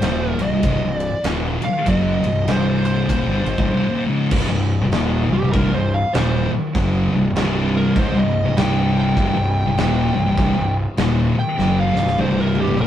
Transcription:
Already playing: lead electric guitar C5
0.01 fingered electric bass D#1, distorted electric guitar D#2 A#2 D#3, snare, ride
0.31 lead electric guitar A#4
0.37 fingered electric bass C1, distorted electric guitar C2 G2, ride
0.43 lead electric guitar D#5
0.50 fingered electric bass C1, distorted electric guitar C2 G2
0.63 fingered electric bass C1, distorted electric guitar C2 G2, kick, ride
0.81 fingered electric bass C1, distorted electric guitar C2 G2
0.97 lead electric guitar D5, ride
1.24 fingered electric bass D#1, distorted electric guitar D#2 A#2 D#3, snare, ride
1.62 lead electric guitar F5, muted fingered electric bass stroke, muted distorted electric guitar stroke, ride
1.86 fingered electric bass F#1, distorted electric guitar F#2 C#3 F#3, lead electric guitar D#5, kick, ride
2.22 fingered electric bass C1, distorted electric guitar C2 G2, ride
2.47 fingered electric bass C1, distorted electric guitar C2 G2 C3, lead electric guitar C5, snare, ride
2.85 lead electric guitar C5, ride
3.09 fingered electric bass D#1, distorted electric guitar D#2 A#2, kick, ride
3.27 fingered electric bass G1, distorted electric guitar G2 D3
3.45 fingered electric bass G#1, distorted electric guitar G#2 D#3, ride
3.58 fingered electric bass C#1, distorted electric guitar C#2 G#2, kick, snare
3.70 distorted electric guitar C2 G2
3.88 distorted electric guitar D#2 A#2
4.08 distorted electric guitar C#2 G#2 C#3
4.31 fingered electric bass C1, distorted electric guitar C2 G2, kick, crash
4.48 fingered electric bass C1, distorted electric guitar C2 G2
4.81 fingered electric bass C1, distorted electric guitar C2 G2
4.91 fingered electric bass D#1, distorted electric guitar D#2 A#2 D#3, snare, crash
5.29 fingered electric bass C1, distorted electric guitar C2 G2
5.33 lead electric guitar G4
5.41 fingered electric bass C1, distorted electric guitar C2 G2
5.53 fingered electric bass C1, distorted electric guitar C2 G2, lead electric guitar A#4, kick, crash
5.71 fingered electric bass C1, distorted electric guitar C2 G2, lead electric guitar C5
5.94 lead electric guitar F5
6.13 fingered electric bass D#1, distorted electric guitar D#2 A#2 D#3, lead electric guitar C5, snare, crash
6.51 muted fingered electric bass stroke, muted distorted electric guitar stroke
6.75 fingered electric bass F#1, distorted electric guitar F#2 C#3 F#3, kick, crash
7.11 fingered electric bass C1, distorted electric guitar C2 G2
7.34 fingered electric bass C1, distorted electric guitar C2 G2 C3, snare, crash
7.77 lead electric guitar A#4
7.96 fingered electric bass C#1, distorted electric guitar C#2 G#2, lead electric guitar C5, kick, crash
8.13 fingered electric bass C1, distorted electric guitar C2 G2
8.19 lead electric guitar D#5
8.44 fingered electric bass C1, distorted electric guitar C2 G2
8.56 fingered electric bass C1, distorted electric guitar C2 G2 C3, lead electric guitar G5, snare, crash
8.99 lead electric guitar G5
9.16 fingered electric bass C1, distorted electric guitar C2 G2, kick, crash
9.35 fingered electric bass C1, distorted electric guitar C2 G2
9.67 fingered electric bass C1, distorted electric guitar C2 G2
9.78 fingered electric bass D#1, distorted electric guitar D#2 A#2 D#3, snare, crash
10.15 fingered electric bass C1, distorted electric guitar C2 G2
10.27 fingered electric bass C1, distorted electric guitar C2 G2
10.37 fingered electric bass C1, distorted electric guitar C2 G2, kick, crash
10.57 fingered electric bass C1, distorted electric guitar C2 G2
10.97 fingered electric bass D#1, distorted electric guitar D#2 A#2 D#3, snare, crash
11.35 lead electric guitar G5, muted distorted electric guitar stroke, muted fingered electric bass stroke
11.58 fingered electric bass F#1, distorted electric guitar F#2 C#3 F#3, snare
11.80 lead electric guitar F5
11.94 fingered electric bass C1, distorted electric guitar C2 G2, snare
12.07 snare
12.18 fingered electric bass C1, distorted electric guitar C2 G2 C3, lead electric guitar C5, high tom
12.40 lead electric guitar A#4
12.55 high tom
12.60 lead electric guitar G4
12.67 mid tom
12.78 fingered electric bass D#1, distorted electric guitar D#2 A#2, lead electric guitar A#4, mid tom

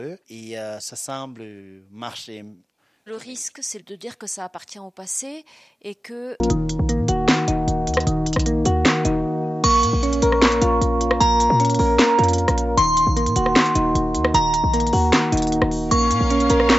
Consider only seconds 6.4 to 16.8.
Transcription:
Already playing: tine electric piano F3 A#3 C#4 F4
6.43 closed hi-hat
6.50 808-style bass D#1, synth keys D#3, closed hi-hat
6.69 closed hi-hat
6.79 808-style bass A#1
6.89 synth keys A#3, closed hi-hat
6.99 808-style bass A#2
7.08 808-style bass D#1, synth keys F#4, closed hi-hat
7.28 synth keys D#3, snare, clap, closed hi-hat
7.48 808-style bass D#1, synth keys D#4, closed hi-hat
7.68 808-style bass D#1, closed hi-hat
7.87 808-style bass D#2, closed hi-hat
7.94 cross-stick, closed hi-hat
8.00 closed hi-hat
8.07 808-style bass D#1, synth keys D#3, closed hi-hat
8.26 closed hi-hat, open hi-hat
8.33 808-style bass A#1, cross-stick, closed hi-hat
8.39 closed hi-hat
8.46 synth keys A#3, closed hi-hat
8.65 808-style bass D#2, synth keys F#4, closed hi-hat
8.85 synth keys D#3, snare, clap, closed hi-hat
9.05 808-style bass D#1, synth keys D#4, closed hi-hat
9.64 808-style bass A#1, synth keys A#3, synth bell C#6, closed hi-hat, crash
9.83 808-style bass A#2, closed hi-hat
9.93 808-style bass A#1
10.03 synth keys C#4, closed hi-hat
10.13 closed hi-hat
10.22 808-style bass A#1, synth keys A#4, closed hi-hat
10.32 cross-stick
10.42 synth keys A#3, snare, clap, closed hi-hat
10.52 closed hi-hat
10.62 808-style bass A#1, synth keys F4, closed hi-hat
10.81 808-style bass A#1, closed hi-hat
11.01 closed hi-hat
11.11 cross-stick
11.20 808-style bass A#1, synth keys A#3, synth bell A#5, closed hi-hat
11.40 closed hi-hat
11.50 808-style bass A#2
11.60 synth keys C#4, closed hi-hat
11.65 closed hi-hat
11.70 closed hi-hat
11.74 closed hi-hat
11.79 808-style bass A#1, synth keys A#4, open hi-hat
11.99 synth keys A#3, snare, clap, closed hi-hat
12.19 808-style bass F2, synth keys F4, closed hi-hat
12.23 closed hi-hat
12.28 closed hi-hat
12.33 closed hi-hat
12.38 closed hi-hat
12.48 808-style bass A#1, cross-stick, closed hi-hat
12.58 closed hi-hat
12.77 808-style bass D#1, synth keys D#3, synth bell C6, closed hi-hat
12.97 closed hi-hat
13.07 808-style bass A#1
13.17 synth keys A#3, closed hi-hat
13.26 808-style bass A#2, closed hi-hat
13.36 808-style bass D#1, synth keys F#4, closed hi-hat
13.46 cross-stick
13.56 synth keys D#3, snare, clap, closed hi-hat
13.66 closed hi-hat
13.75 808-style bass D#1, synth keys D#4, closed hi-hat
13.95 808-style bass D#1, closed hi-hat
14.15 808-style bass D#2, closed hi-hat
14.25 cross-stick
14.34 808-style bass D#1, synth keys D#3, synth bell A#5, closed hi-hat
14.54 closed hi-hat
14.64 808-style bass A#1
14.73 synth keys A#3, closed hi-hat
14.80 closed hi-hat
14.87 closed hi-hat
14.93 808-style bass D#2, synth keys F#4, open hi-hat
15.13 synth keys D#3, snare, clap, closed hi-hat
15.32 808-style bass D#1, synth keys D#4, closed hi-hat
15.37 closed hi-hat
15.42 closed hi-hat
15.47 closed hi-hat
15.52 closed hi-hat
15.62 808-style bass D#1, cross-stick
15.71 open hi-hat
15.91 808-style bass A#1, synth keys A#3, string section C#4 A#4 F5, synth bell C#6, closed hi-hat
16.11 808-style bass A#2, closed hi-hat
16.21 808-style bass A#1
16.30 synth keys C#4, closed hi-hat
16.40 closed hi-hat
16.50 808-style bass A#1, synth keys A#4, closed hi-hat
16.60 cross-stick
16.70 synth keys A#3, snare, clap, closed hi-hat

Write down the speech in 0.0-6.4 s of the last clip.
eux et euh, ça semble marcher Le risque, c'est de dire que ça appartient au passé et que